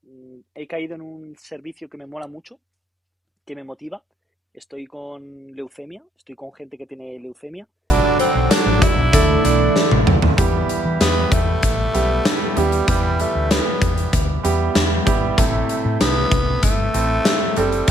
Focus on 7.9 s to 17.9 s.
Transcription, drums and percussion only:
8.19 closed hi-hat medium
8.51 snare loud
8.51 closed hi-hat medium
8.51 tambourine medium
8.82 kick loud
8.82 closed hi-hat medium
9.13 kick medium
9.13 closed hi-hat medium
9.45 closed hi-hat medium
9.76 snare medium
9.91 high tom medium
10.07 mid tom loud
10.22 floor tom medium
10.38 kick medium
10.38 closed hi-hat medium
10.69 closed hi-hat medium
11.01 snare medium
11.01 closed hi-hat medium
11.32 kick medium
11.32 closed hi-hat medium
11.63 kick medium
11.63 closed hi-hat medium
11.95 closed hi-hat medium
12.25 snare loud
12.25 closed hi-hat medium
12.57 closed hi-hat medium
12.72 closed hi-hat soft
12.88 kick loud
12.88 closed hi-hat medium
13.20 closed hi-hat medium
13.51 snare medium
13.51 closed hi-hat medium
13.82 kick medium
13.82 closed hi-hat medium
13.98 closed hi-hat soft
14.13 kick medium
14.13 closed hi-hat medium
14.45 closed hi-hat medium
14.75 snare loud
14.75 closed hi-hat medium
15.07 kick medium
15.07 closed hi-hat medium
15.38 kick loud
15.38 closed hi-hat medium
15.69 closed hi-hat medium
16.01 snare loud
16.01 closed hi-hat medium
16.31 kick medium
16.31 closed hi-hat medium
16.63 kick medium
16.63 closed hi-hat medium
16.94 closed hi-hat medium
17.25 snare loud
17.25 closed hi-hat medium
17.56 closed hi-hat medium
17.72 closed hi-hat soft
17.88 closed hi-hat medium

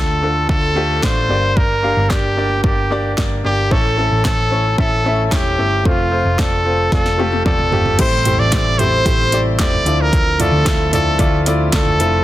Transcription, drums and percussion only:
0.49 kick medium
1.03 kick medium
1.03 snare loud
1.03 clap medium
1.57 kick medium
2.10 kick medium
2.10 snare medium
2.10 clap medium
2.64 kick loud
3.18 kick loud
3.18 snare loud
3.18 clap medium
3.71 kick medium
4.25 kick medium
4.25 snare medium
4.25 clap medium
4.78 kick medium
5.32 kick loud
5.32 snare medium
5.32 clap medium
5.85 kick medium
6.39 kick medium
6.39 snare medium
6.39 clap medium
6.92 kick medium
6.92 snare soft
7.06 snare soft
7.19 high tom medium
7.32 high tom soft
7.46 kick medium
7.46 mid tom medium
7.59 mid tom medium
7.72 floor tom medium
7.86 floor tom medium
7.99 kick medium
7.99 closed hi-hat medium
7.99 crash medium
8.25 closed hi-hat medium
8.25 floor tom medium
8.52 kick loud
8.52 snare loud
8.52 clap medium
8.52 closed hi-hat medium
8.79 closed hi-hat medium
8.79 floor tom medium
9.06 kick loud
9.06 closed hi-hat medium
9.32 snare soft
9.32 closed hi-hat medium
9.59 kick loud
9.59 snare loud
9.59 clap loud
9.59 closed hi-hat medium
9.73 floor tom medium
9.86 closed hi-hat medium
10.13 kick loud
10.13 closed hi-hat medium
10.40 closed hi-hat medium
10.40 floor tom medium
10.66 kick loud
10.66 snare loud
10.66 clap medium
10.66 closed hi-hat medium
10.93 closed hi-hat medium
10.93 floor tom medium
11.19 kick loud
11.19 closed hi-hat medium
11.46 snare soft
11.46 closed hi-hat medium
11.73 kick loud
11.73 snare loud
11.73 clap medium
11.73 closed hi-hat medium
11.86 floor tom medium
12.00 closed hi-hat medium

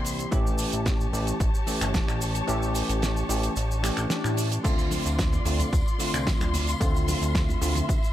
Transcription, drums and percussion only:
0.05 open hi-hat medium
0.05 shaker loud
0.19 closed hi-hat medium
0.19 shaker medium
0.32 kick loud
0.32 closed hi-hat medium
0.32 shaker medium
0.47 shaker soft
0.58 open hi-hat loud
0.58 shaker medium
0.72 closed hi-hat medium
0.72 shaker medium
0.86 kick loud
0.86 snare loud
0.86 closed hi-hat medium
0.86 shaker medium
1.00 shaker soft
1.13 open hi-hat medium
1.13 shaker medium
1.27 closed hi-hat medium
1.27 shaker medium
1.40 kick loud
1.40 closed hi-hat medium
1.40 shaker medium
1.55 shaker soft
1.67 open hi-hat loud
1.67 shaker medium
1.81 finger snap medium
1.81 closed hi-hat medium
1.81 shaker medium
1.94 kick loud
1.94 snare loud
1.94 closed hi-hat medium
1.94 shaker medium
2.08 finger snap medium
2.08 shaker soft
2.21 open hi-hat loud
2.21 shaker medium
2.35 closed hi-hat medium
2.35 shaker medium
2.48 closed hi-hat medium
2.48 shaker medium
2.63 shaker soft
2.75 open hi-hat loud
2.75 shaker loud
2.89 closed hi-hat medium
2.89 shaker soft
3.02 snare loud
3.02 closed hi-hat medium
3.02 shaker medium
3.17 shaker soft
3.29 open hi-hat loud
3.29 shaker medium
3.43 closed hi-hat medium
3.43 shaker soft
3.56 closed hi-hat medium
3.56 shaker medium
3.71 shaker soft
3.84 finger snap medium
3.84 open hi-hat loud
3.84 shaker medium
3.97 finger snap medium
3.97 closed hi-hat medium
3.97 shaker medium
4.10 snare loud
4.10 closed hi-hat medium
4.10 shaker medium
4.24 finger snap medium
4.24 shaker soft
4.37 open hi-hat loud
4.37 shaker medium
4.52 closed hi-hat medium
4.52 shaker medium
4.64 kick loud
4.64 closed hi-hat medium
4.64 crash medium
4.64 tambourine medium
4.64 shaker medium
4.79 tambourine soft
4.79 shaker soft
4.91 open hi-hat loud
4.91 high conga loud
4.91 shaker medium
5.06 closed hi-hat medium
5.06 tambourine medium
5.06 shaker medium
5.19 kick loud
5.19 snare loud
5.19 closed hi-hat medium
5.19 tambourine medium
5.19 shaker medium
5.32 tambourine soft
5.32 low conga medium
5.32 shaker soft
5.45 open hi-hat loud
5.45 shaker medium
5.59 closed hi-hat medium
5.59 tambourine medium
5.59 high conga medium
5.59 low conga medium
5.59 shaker soft
5.73 kick loud
5.73 closed hi-hat medium
5.73 tambourine medium
5.73 shaker medium
5.86 tambourine soft
5.86 shaker soft
6.00 open hi-hat loud
6.00 shaker medium
6.14 finger snap medium
6.14 closed hi-hat medium
6.14 tambourine medium
6.14 shaker soft
6.27 kick loud
6.27 snare loud
6.27 closed hi-hat medium
6.27 tambourine medium
6.27 shaker medium
6.41 finger snap medium
6.41 tambourine soft
6.41 high conga loud
6.41 shaker soft
6.54 open hi-hat loud
6.54 low conga medium
6.54 shaker medium
6.67 closed hi-hat medium
6.67 tambourine medium
6.67 shaker soft
6.81 kick loud
6.81 closed hi-hat medium
6.81 tambourine medium
6.81 shaker medium
6.94 tambourine soft
6.94 shaker soft
7.08 open hi-hat loud
7.08 high conga medium
7.08 shaker medium
7.22 closed hi-hat medium
7.22 tambourine medium
7.22 shaker soft
7.35 kick loud
7.35 snare loud
7.35 closed hi-hat medium
7.35 tambourine medium
7.35 shaker medium
7.48 tambourine soft
7.48 low conga medium
7.48 shaker soft
7.62 open hi-hat loud
7.62 shaker medium
7.75 closed hi-hat medium
7.75 tambourine medium
7.75 high conga medium
7.75 low conga medium
7.75 shaker medium
7.89 kick loud
7.89 closed hi-hat medium
7.89 tambourine medium
7.89 shaker medium
8.02 tambourine soft
8.02 shaker soft

